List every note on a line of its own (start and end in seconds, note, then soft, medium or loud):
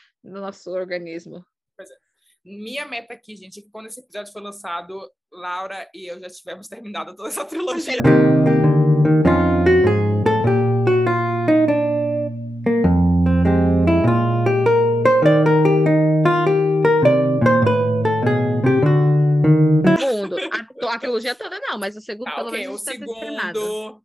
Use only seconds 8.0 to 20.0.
8.04 8.63 C3 medium
8.04 9.04 D#3 medium
8.04 8.45 A#3 medium
8.04 8.47 D#4 medium
8.04 8.46 G4 medium
8.46 9.22 A#3 medium
8.46 9.23 G4 medium
8.64 9.05 D3 medium
9.05 9.24 D#3 medium
9.25 9.83 F2 medium
9.25 10.42 F3 medium
9.25 10.42 C#4 medium
9.25 9.66 D#4 medium
9.25 9.67 F4 medium
9.66 9.85 F#4 loud
9.84 10.25 G#2 medium
9.84 10.26 G#4 medium
10.26 10.44 A2 medium
10.26 10.45 A4 loud
10.44 12.81 A#2 medium
10.44 10.86 G4 medium
10.87 11.05 F#4 medium
11.07 11.46 F4 medium
11.48 11.66 D#4 medium
11.68 12.26 D4 medium
12.66 12.82 A#3 medium
12.84 14.04 F2 medium
13.26 13.44 C4 soft
13.45 15.84 G#3 soft
13.45 13.85 C4 soft
13.45 14.03 G4 soft
13.87 14.05 E4 medium
14.04 15.21 A#2 medium
14.04 14.46 F4 medium
14.46 14.64 G4 medium
14.66 15.05 A#4 medium
15.05 15.24 C5 loud
15.22 19.42 D#3 medium
15.22 15.44 D5 loud
15.46 15.64 A#4 medium
15.65 15.84 G4 medium
15.86 16.25 D#4 medium
16.25 16.44 F4 medium
16.47 16.86 G4 medium
16.85 17.03 A#4 medium
17.02 17.41 C3 medium
17.02 17.45 D5 medium
17.41 17.62 A#2 medium
17.46 17.64 C5 loud
17.62 18.80 A2 medium
17.67 18.05 B4 loud
18.05 18.23 A4 medium
18.22 18.63 B2 medium
18.22 18.65 G#4 medium
18.64 18.82 C3 medium
18.64 18.84 G4 medium
18.82 19.96 D3 medium
18.82 19.44 F#4 medium
19.44 19.84 D#3 medium
19.84 19.96 F#3 medium
19.84 19.96 E4 loud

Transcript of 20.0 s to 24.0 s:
O segundo. A, a trilogia toda não, mas o segundo, ah, pelo okay, menos, o segundo.